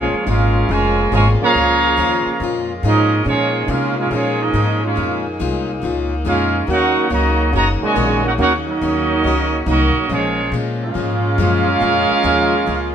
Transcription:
Already playing: A#1 A#2 F3 G#3 A#3 C#4 F4 G#4 C#5
0.13 muted upright bass stroke
0.27 G#1 A#2 G#3 C#4 F4 G#4 A#4 F5
0.69 F1 A#2 C#3 F3 G#3 C#4 F4 A#4 C#5 G#5
1.12 G#1 A#2 C#3 F3 G#3 C#4 F4 A#4 C#5 G#5
1.41 C#3 F3 A#3 G#4 C#5 F5 A#5, muted upright bass stroke
1.55 C#2 A#2 G#3 C#4 F4
1.97 D#2 A#2 G#3 C#4 F4
2.26 muted upright bass stroke
2.40 F2 A#2 G#3 C#4 F4
2.83 G#2 A#2 F3 G#3 C#4 D#4 F4 G#4 A#4 D#5
3.25 A#2 F3 G#3 A#3 C#4 D#4 F4 G#4 C#5
3.29 F4
3.67 A#2 C3 G#3 C#4 F4 G#4 A#4 F5
3.97 G#3 C#4 F4 G#4 A#4 F5
4.11 A#2 F3 G#3 A#3 C#4 F4 G#4 C#5
4.41 F3 G#3 C#4 D#4 G#4 A#4 D#5
4.53 G#2 A#2 G#3 C#4 F4
4.83 G#3 C#4 F4 G#4 A#4 F5
4.96 F2 A#2 G#3 C#4 F4
5.39 C2 A#2 G#3 C#4 F4
5.82 C#2 A#2 G#3 C#4 F4
6.25 F2 A#2 G#3 C#4 F4 G#4 A#4 F5
6.67 D#2 C#3 D#3 F#3 A#3 C#4 F#4 C#5 F#5
6.71 D#4 A#4
7.10 C#2 C#3 D#3 F#3 A#3 C#4 F#4 C#5 D#5 A#5
7.52 F#1 C#3 D#3 F#3 A#3 C#4 F#4 C#5 D#5 A#5
7.56 F#4
7.82 A#2 C#3 G#3 F#4 C#5 D#5 G#5, muted upright bass stroke
7.95 A#1 D#3 A#3 C#4 F#4
8.24 A#3 C#4 D#4 F#4 A#4 C#5 F#5
8.38 D#2 D#3 A#3 C#4 D#4 F#4 A#4 C#5 F#5
8.67 F#3 A#3 C#4 D#4 F#4 A#4 D#5
8.82 D#2 D#3 A#3 C#4 F#4
9.24 C#2 D#3 A#3 C#4 F#4
9.66 C2 D#3 F#3 A#3 C#4 D#4 F#4 A#4 D#5
9.96 muted upright bass stroke
10.09 A#1 A#2 C#3 F3 G#3 A#3 C#4 F4 G#4 C#5
10.52 A#2 F3 G#3 C#4
10.82 G#3 C#4 F4 G#4 A#4 F5
10.94 G#2 A#2 F3 G#3 C#4
11.38 F#2 A#2 F3 G#3 C#4
11.80 F2 A#2 F3 G#3 C#4
12.11 muted upright bass stroke
12.23 D#2 A#2 F3 G#3 C#4
12.66 C#2 A#2 F3 G#3 C#4

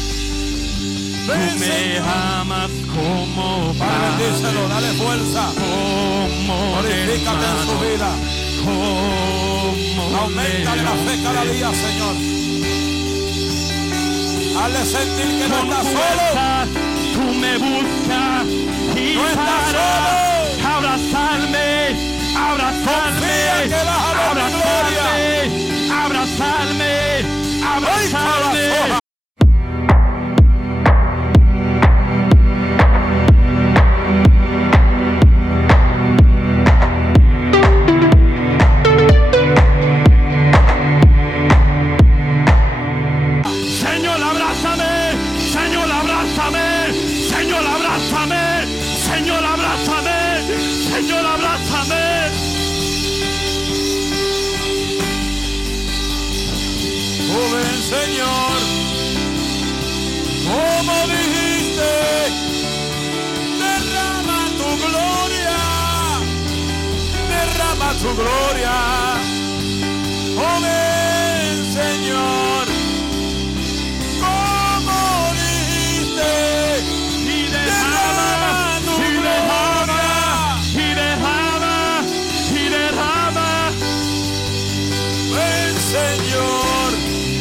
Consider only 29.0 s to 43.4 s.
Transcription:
29.41 E2 B2 G3, kick
29.90 kick, clap
30.38 kick
30.86 kick, clap
31.35 kick
31.83 kick, clap
32.31 kick
32.80 kick, clap
32.94 clap
33.28 kick
33.77 kick, clap
34.25 kick
34.73 kick, clap
35.22 kick
35.70 kick, clap
36.19 kick
36.67 kick, clap
36.81 clap
37.15 D3, kick
37.53 G4
37.64 kick, clap
37.88 E4
38.02 E4
38.12 kick
38.61 kick, clap
38.85 A4
38.98 A4
39.09 D5, kick
39.33 B4
39.57 kick, clap
40.06 kick
40.54 kick, clap
40.68 clap
41.02 kick
41.51 kick, clap
41.99 kick
42.48 kick, clap

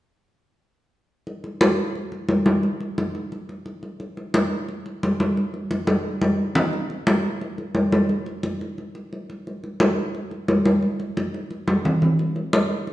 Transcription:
1.27 high conga
1.44 high conga
1.61 high conga
1.95 high conga
2.12 high conga
2.29 high conga
2.46 high conga
2.63 high conga
2.80 high conga
2.98 high conga
3.15 high conga
3.32 high conga
3.49 high conga
3.66 high conga
3.83 high conga
4.00 high conga
4.17 high conga
4.34 high conga
4.69 high conga
4.86 high conga
5.03 high conga
5.20 high conga
5.37 high conga
5.54 high conga
5.71 high conga
5.87 high conga
6.22 high conga
6.55 low conga
6.73 high conga
6.90 high conga
7.07 high conga
7.41 high conga
7.58 high conga
7.75 high conga
7.92 high conga
8.09 high conga
8.26 high conga
8.43 high conga
8.61 high conga
8.78 high conga
8.95 high conga
9.13 high conga
9.30 high conga
9.47 high conga
9.64 high conga
9.80 high conga
10.14 high conga
10.31 high conga
10.48 high conga
10.65 high conga
10.83 high conga
11.00 high conga
11.17 high conga
11.34 high conga
11.51 high conga
11.68 high conga
11.85 low conga
12.02 low conga
12.19 high conga
12.36 high conga
12.53 high conga
12.87 high conga

